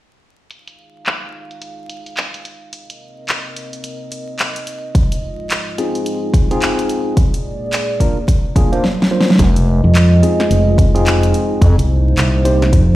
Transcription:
0.51 D#4 G#4 F5, closed hi-hat
0.68 closed hi-hat
1.06 clap, closed hi-hat
1.51 closed hi-hat
1.62 closed hi-hat
1.90 closed hi-hat
2.06 closed hi-hat
2.17 clap, closed hi-hat
2.34 closed hi-hat
2.45 closed hi-hat
2.73 C4 A#4 D#5, closed hi-hat
2.90 closed hi-hat
3.29 clap, closed hi-hat
3.56 closed hi-hat
3.73 closed hi-hat
3.84 closed hi-hat
4.12 closed hi-hat
4.39 clap, closed hi-hat
4.56 closed hi-hat
4.67 closed hi-hat
4.95 G#3 F4, kick, closed hi-hat
5.12 closed hi-hat
5.50 clap, closed hi-hat
5.78 C4 D#4 F4 G#4, closed hi-hat
5.95 closed hi-hat
6.06 closed hi-hat
6.34 kick, closed hi-hat
6.51 C4 D#4 F4 G#4, closed hi-hat
6.62 clap, closed hi-hat
6.79 closed hi-hat
6.89 closed hi-hat
7.17 A#3 G#4 D5, kick, closed hi-hat
7.34 closed hi-hat
7.73 clap, closed hi-hat
8.00 A#3 D4 F4 A#4, kick, closed hi-hat
8.28 kick, closed hi-hat
8.56 A#3 D4 F4 G#4, kick, closed hi-hat
8.72 A#3 D4 F4 C5, closed hi-hat
8.84 snare
9.02 snare
9.11 A#3 D4 F4 C5
9.21 snare
9.30 snare
9.36 F1, kick, snare, closed hi-hat
9.40 G#3 F4 D#5, snare
9.56 closed hi-hat
9.84 F2
9.95 clap, closed hi-hat
10.22 C4 D#4 F4 G#4, closed hi-hat
10.40 snare, closed hi-hat
10.50 F1, closed hi-hat
10.78 kick, closed hi-hat
10.95 C4 D#4 F4 G#4, closed hi-hat
11.07 clap, closed hi-hat
11.23 closed hi-hat
11.34 closed hi-hat
11.62 F2 A#3 D#4 C5, kick, closed hi-hat
11.78 C2, closed hi-hat
12.17 C2, clap, closed hi-hat
12.45 C4 D#4 G4 C5, closed hi-hat
12.62 snare, closed hi-hat
12.73 F2, kick, closed hi-hat

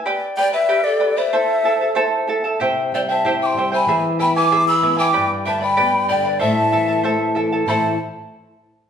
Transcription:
0.06 G4 B4 D5 G5 B5
0.37 B4 D5 G5 B5
0.53 B4 D5 E5 B5
0.69 G4 B4 D5 G5 B5
0.84 A4 D5
1.00 B4 D5 G5 B5
1.16 B4 C5 D5 E5 B5
1.33 E4 A4 C5 E5 A5
1.64 E4 A4 E5 A5
1.81 E4 A4 A5
1.95 E4 A4 C5 E5 A5
2.27 E4 A4 E5 A5
2.44 E4 A4 A5
2.60 C3 E4 G4 C5 E5 G5
2.92 G3 E4 C5 D5 E5 G5
3.09 E4 C5 E5 G5 A5
3.24 E4 G4 C5 E5 G5
3.41 G5 D6
3.46 C6
3.55 G3 E4 C5 E5
3.59 G5
3.72 E4 C5 G5 G#5 B5
3.87 E3 E4 G#4 B4 E5 G#5
4.19 B3 E4 B4 E5 G5 G#5 B5
4.36 E4 B4 G#5 D6
4.52 E4 G#4 B4 E5 G#5
4.68 B5 E6
4.82 B3 E4 B4 E5 G#5
4.97 E4 B4 G5 G#5 D6
5.13 G2 G4 B4 D5 G5 B5
5.46 D3 B4 D5 E5 G5 A5 B5
5.61 B4 D5 G5 B5
5.77 B3 G4 B4 D5 G5 B5
6.08 D3 B4 D5 G5 B5
6.25 B4 D5 B5
6.39 A2 E4 A4 C5 E5 A5
6.72 E3 E4 A4 E5 A5
6.88 E4 A4 A5
7.03 A3 E4 A4 C5 E5 A5
7.35 E3 E4 A4 E5 A5
7.52 E4 A4 A5
7.66 A2 E3 A3 E4 A4 C5 E5 B5
7.70 A5

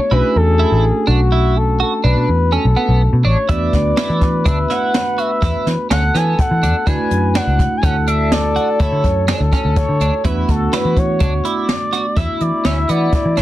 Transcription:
Already playing: C#5
0.11 B1 A3 C#4 D4 E4 F#4 G#4 B4
0.36 E2 A4
0.59 E4
0.72 A1
1.07 B1 D4 F#4
1.32 E4
1.57 A4
1.80 F#4 A4
2.04 B1 D4 B4
2.17 B2
2.29 E2
2.52 C#4 A4
2.65 B1
2.76 B3
2.88 B1
3.13 B2
3.25 A1 D4 C#5
3.49 E2 A3 B3 D4 E4 F#4 B4 D5, kick, closed hi-hat
3.73 D2, kick, snare, closed hi-hat
3.97 E4, snare, closed hi-hat
4.09 E3
4.21 kick, snare, closed hi-hat
4.46 D2 D4 E5, kick, closed hi-hat
4.70 E4 F#5, snare, closed hi-hat
4.94 snare, closed hi-hat
5.18 F#4 E5, closed hi-hat
5.42 E2 E4, kick, snare, closed hi-hat
5.66 E3, snare, closed hi-hat
5.90 D2 C#4 A4 F#5, snare, closed hi-hat
6.15 E3 B3 G#5, snare, closed hi-hat
6.39 F#5, kick, closed hi-hat
6.51 E3
6.63 E2 D4, closed hi-hat
6.87 D2 A3 D4 E4 F#4 B4 G#5, kick, closed hi-hat
7.11 F#2, closed hi-hat
7.35 D4 F#5, snare, closed hi-hat
7.47 C#2
7.59 kick, snare, closed hi-hat
7.77 G#5
7.83 D2 C#4 A4 F#5, kick, closed hi-hat
8.07 D4 E5, closed hi-hat
8.32 D5, snare, closed hi-hat
8.56 F#4, closed hi-hat
8.80 D2 E4 C#5, kick, closed hi-hat
8.92 D3
9.04 F#2, kick, closed hi-hat
9.28 D4 A4, snare, closed hi-hat
9.40 D2
9.52 C#4, kick, snare, closed hi-hat
9.65 D2
9.76 C#5, kick, closed hi-hat
9.89 D3
10.00 D2 D4, closed hi-hat
10.24 E2 A3 B3 D4 E4 F#4 B4, kick, closed hi-hat
10.49 D2 A4, kick, closed hi-hat
10.73 E4 B4, snare, closed hi-hat
10.85 E3
10.97 C#5, kick, closed hi-hat
11.20 D2 D4, kick, closed hi-hat
11.45 E4 D5, closed hi-hat
11.69 snare, closed hi-hat
11.93 F#4, snare, closed hi-hat
12.16 E2 E4 E5, kick, snare, closed hi-hat
12.40 E3 D5, closed hi-hat
12.65 D2 C#4 E5, snare, closed hi-hat
12.89 E3 B3 D5, closed hi-hat
13.13 kick, snare, closed hi-hat
13.25 E3
13.37 C2 D4 C#5, snare, closed hi-hat

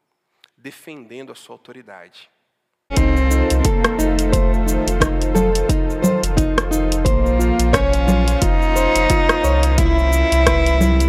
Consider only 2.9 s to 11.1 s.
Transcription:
Already playing: D#3 F3 F4 A4 C5
2.97 C2 C4 D#4, kick, closed hi-hat, shaker
3.17 shaker
3.31 D#4, shaker
3.50 C2, closed hi-hat, shaker
3.59 C4
3.65 A#3 A4, kick, closed hi-hat, shaker
3.84 cross-stick, closed hi-hat, shaker
3.99 F1 A3 D#4, shaker
4.19 closed hi-hat, shaker
4.32 C5, kick, closed hi-hat, shaker
4.54 shaker
4.66 D#4, shaker
4.87 F1, closed hi-hat, shaker
5.00 D#4, kick, cross-stick, closed hi-hat, shaker
5.22 closed hi-hat, shaker
5.35 A4, low conga, shaker
5.55 closed hi-hat, shaker
5.69 D#4, kick, closed hi-hat, shaker
5.90 shaker
6.02 C5, low conga, shaker
6.23 F1, closed hi-hat, shaker
6.37 D#4, kick, closed hi-hat, shaker
6.58 cross-stick, closed hi-hat, shaker
6.71 D#4, shaker
6.92 closed hi-hat, shaker
7.05 A#1 A#3 C#4 F4 C5, kick, closed hi-hat, shaker
7.26 shaker
7.39 F4, shaker
7.59 A#1, closed hi-hat, shaker
7.73 C#4 C#5, kick, cross-stick, closed hi-hat, shaker
7.93 closed hi-hat, shaker
8.07 F4, low conga, shaker
8.28 closed hi-hat, shaker
8.42 F1 D#4 F4, kick, closed hi-hat, shaker
8.62 shaker
8.76 C5, shaker
8.95 F1, closed hi-hat, shaker
9.10 F4, kick, closed hi-hat, shaker
9.29 cross-stick, closed hi-hat, shaker
9.44 C2 C#5, shaker
9.63 closed hi-hat, shaker
9.78 C3 E3 G3 E4, kick, closed hi-hat, shaker
9.98 shaker
10.12 E4, shaker
10.32 C2, closed hi-hat, shaker
10.46 B4, kick, cross-stick, closed hi-hat, shaker
10.66 closed hi-hat, shaker
10.81 E4, low conga, shaker
11.00 closed hi-hat, shaker

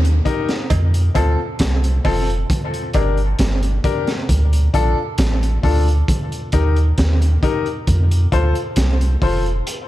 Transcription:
Already playing: D#2
0.05 closed hi-hat
0.25 D#4 G4 A#4, kick, closed hi-hat
0.49 snare, closed hi-hat
0.70 F2, kick, closed hi-hat, cowbell
0.94 closed hi-hat
1.15 D2 C4 F4 A4, kick, closed hi-hat, cowbell
1.59 C2, kick, snare, closed hi-hat
1.84 closed hi-hat
2.04 F1 C4 F4 A4, kick, open hi-hat, cowbell
2.30 closed hi-hat
2.50 kick, closed hi-hat
2.74 closed hi-hat
2.94 G1 D4 G4 A#4, kick, closed hi-hat, cowbell
3.17 closed hi-hat
3.39 G1, kick, snare, closed hi-hat
3.63 closed hi-hat
3.84 D4 G4 A#4, kick, closed hi-hat
4.07 snare, closed hi-hat
4.29 D2, kick, closed hi-hat
4.53 closed hi-hat
4.74 A#1 D4 F4 A4, kick, closed hi-hat
5.18 A1, kick, snare, closed hi-hat
5.43 closed hi-hat
5.63 D2 D4 F4 A4, kick, open hi-hat
5.88 closed hi-hat
6.08 kick, closed hi-hat
6.32 closed hi-hat
6.52 D#2 D#4 G4 A#4, kick, closed hi-hat
6.76 closed hi-hat
6.98 D#2, kick, snare, closed hi-hat
7.22 closed hi-hat
7.43 D#4 G4 A#4, kick, closed hi-hat
7.66 closed hi-hat
7.87 F2, kick, closed hi-hat
8.11 closed hi-hat
8.32 D2 F4 A4 C5, kick, closed hi-hat
8.55 closed hi-hat
8.76 C2, kick, snare, closed hi-hat
9.01 closed hi-hat
9.22 F1 F4 A4 C5, kick, open hi-hat
9.46 closed hi-hat
9.67 closed hi-hat

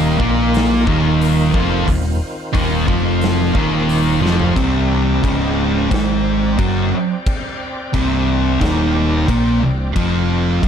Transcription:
Already playing: D#1 D#2 D#3 A#3 F4
0.19 A#1 A#2 A#3, kick
0.54 snare, open hi-hat
0.87 D#1 D#2 D#3, kick
1.21 open hi-hat
1.53 F1 F2 F3, kick
1.87 D#1 D#2 C4, kick, open hi-hat
2.54 D#1 D#2 D#3, kick, open hi-hat
2.88 F1 F2 F3, kick
3.21 snare, open hi-hat
3.55 D#1 D#2 D#3, kick
3.89 open hi-hat
4.20 F1 F2 F3
4.26 snare
4.40 floor tom
4.55 C1 C2 C3 C4 D5 G5, kick, crash
5.23 C#1 C#2 C#3, kick, crash
5.90 G#1 G#2 G#3, kick, crash
5.94 snare
6.58 F#1 F#2 F#3, kick, crash
7.27 kick, crash
7.93 C1 C2 C3, kick, crash
8.61 D#1 D#2 D#3, kick, snare, crash
9.28 A#1 A#2 A#3, kick, crash
9.60 C1 C2
9.94 F1 F2 F3 F4 G5, kick, crash
10.63 F#1 F#2 F#3, kick, crash

